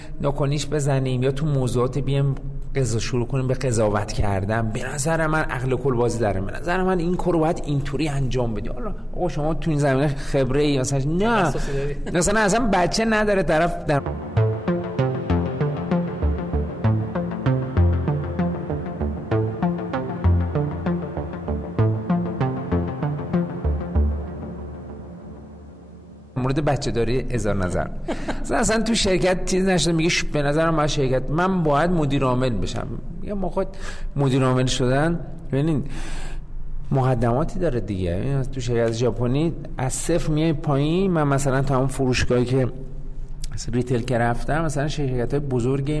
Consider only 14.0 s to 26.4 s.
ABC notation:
X:1
M:4/4
L:1/16
Q:1/4=97
K:Dm
V:1 name="Synth arpeggio sound" clef=bass
D,,2 A,, z F,2 C,2 F,,2 D,2 F,2 D,,2 | D,,2 A,, z F,2 C,2 F,,2 D,2 F,2 D,,2 | D,,2 A,, z F,2 C,2 F,,2 D,2 F,2 D,,2 | D,,2 A,, z F,2 C,2 F,,2 D,2 F,2 D,,2 |
D,,2 z12 z2 |]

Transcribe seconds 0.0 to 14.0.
نکنیش بزنیم یا تو موضوعات بیم قضا شروع کنیم به قضاوت کردن. به نظر من عقل کل بازی داره به نظر من این کارو باید اینطوری انجام بدی. حالا آقا شما تو این زمینه خبره ای مثلا نه. مثلا اصلا بچه نداره. طرف در